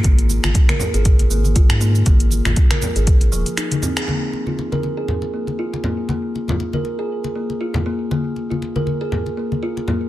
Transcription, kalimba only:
X:1
M:4/4
L:1/16
Q:"Swing 16ths" 1/4=119
K:Ab
V:1 name="Kalimba"
B, z2 F z B z A z2 B, z F z B, z | B, z2 F z B z A z2 F, z E z C A | B, z2 F z B z A z2 B, z F z B, z | B, z2 F z B z A z2 B, z F z B, z |
B, z2 F z B z A z2 B, z F z B, z |]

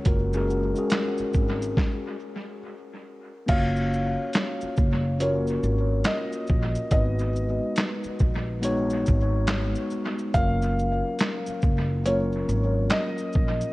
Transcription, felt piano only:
X:1
M:4/4
L:1/8
Q:"Swing 16ths" 1/4=70
K:F#
V:1 name="Felt piano"
f6 z2 | e4 c2 d2 | d6- d z | e4 c2 d2 |]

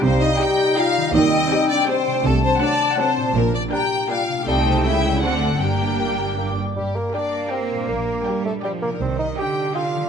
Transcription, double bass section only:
X:1
M:3/4
L:1/8
Q:1/4=161
K:Gm
V:1 name="Double bass section" clef=bass
C,,2 z4 | E,,2 z4 | C,,2 z4 | B,,,2 z4 |
C,,2 ^C,,2 D,,2 | G,,,4- G,,, z | G,,2 z4 | B,,,2 z4 |
C,,2 z4 |]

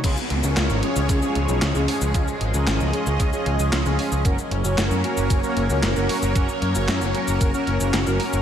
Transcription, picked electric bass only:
X:1
M:4/4
L:1/16
Q:1/4=114
K:C#mix
V:1 name="Picked electric bass" clef=bass
C,, z C,, C,, C,, G,,, z C,, C,, z C,, B,,, C,, C,, z C,, | C,, z G,,, C,, G,,, C,, z C,, C,, z C,, C,, C,, C,, z C,, | F,,, z F,,, F,,, F,,, F,, z F,,, F,,, z F,,, C,, F,,, F,,, z F,,, | F,,, z F,, F,,, F,, F,,, z F,,, F,,, z F,,, F,,, F,,, F,,, z F,,, |]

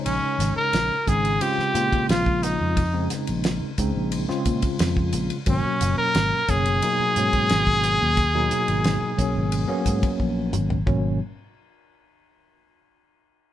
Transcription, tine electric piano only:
X:1
M:4/4
L:1/16
Q:1/4=89
K:G#dor
V:1 name="Tine electric piano"
[C,G,CD]4- [C,G,CD] z [C,G,^B,D]2 [C,G,B,E]2 [C,G,B,E]6 | z [C,G,^B,D]4- [C,G,B,D] [C,G,B,D]3 [C,G,B,E]6 z | [B,,F,A,C]4- [B,,F,A,C] z [B,,F,A,C]2 [B,,F,A,D]2 [B,,F,A,C]6 | z [B,,F,A,D]4- [B,,F,A,D] [B,,F,A,C]3 [F,A,B,C]6 z |
[B,,F,A,C]2 z12 z2 |]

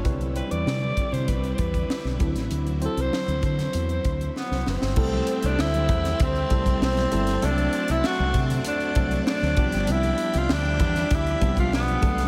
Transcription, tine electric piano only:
X:1
M:4/4
L:1/8
Q:1/4=98
K:C
V:1 name="Tine electric piano"
[G,CEB] [G,CEB]3 z3 [^F,CEAB]- | [^F,CEAB] [F,CEc]3 z4 | [G,A,CEA]3 z2 [G,A,CEA]2 [G,A,CEA] | [^F,A,CDA]3 z2 [F,A,CDA]2 [=F,G,B,DG]- |
[F,G,B,DG]2 z3 [F,G,B,DFG]2 [C,^F,A,DA] |]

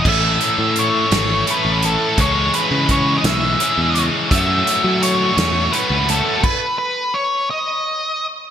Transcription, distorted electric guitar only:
X:1
M:6/8
L:1/8
Q:3/8=56
K:Alyd
V:1 name="Distorted electric guitar"
[E,A,C]3 [E,A,C]3 | [E,G,C]3 [E,G,C]3 | [F,A,C]3 [F,A,C]3 | z6 |]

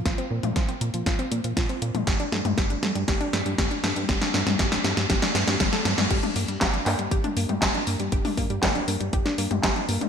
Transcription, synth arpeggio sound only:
X:1
M:4/4
L:1/16
Q:1/4=119
K:Gm
V:1 name="Synth arpeggio sound"
F C B, F, F C B, F, F C B, F, F C B, F, | G D A, G, G D A, G, G D A, G, G D A, G, | G D A, G, G D A, G, G D A, G G, A d d | G D B, G, G D B, G, G D B, G, G D B, G, |
G D B, G, G D B, G, G D B, G, G D B, G, |]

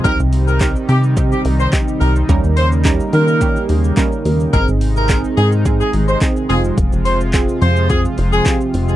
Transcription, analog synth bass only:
X:1
M:4/4
L:1/16
Q:1/4=107
K:Cm
V:1 name="Analog synth bass" clef=bass
C,, C,,4- C,, C,4 C,,2 z2 C,,2 | E,, E,,4- E,, E,4 E,,2 z2 E,,2 | A,,, A,,,4- A,,, A,,4 A,,,2 z2 F,,,2 | F,,, F,,,4- F,,, F,,4 F,,,2 z2 F,,,2 |]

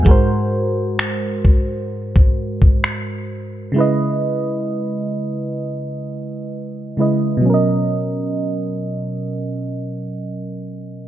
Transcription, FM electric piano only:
X:1
M:4/4
L:1/8
Q:"Swing 16ths" 1/4=65
K:B
V:1 name="FM electric piano"
[G,,G,FA^B]8 | [C,G,EBd]6- [C,G,EBd] [C,G,EBd] | [B,,F,CAd]8 |]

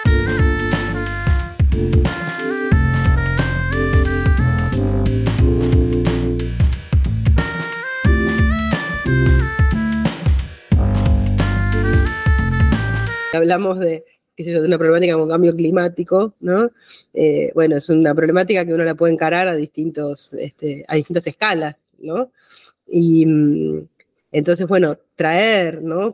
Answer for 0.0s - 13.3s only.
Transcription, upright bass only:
X:1
M:4/4
L:1/8
Q:"Swing 16ths" 1/4=90
K:Gdor
V:1 name="Upright bass" clef=bass
G,,,4 z F,,, z2 | F,,,4- F,,, E,,, G,,, A,,, | B,,,4 z A,,, z2 | D,,2 z C,, z D,, z2 |
G,,,4 z F,,, A,,, z |]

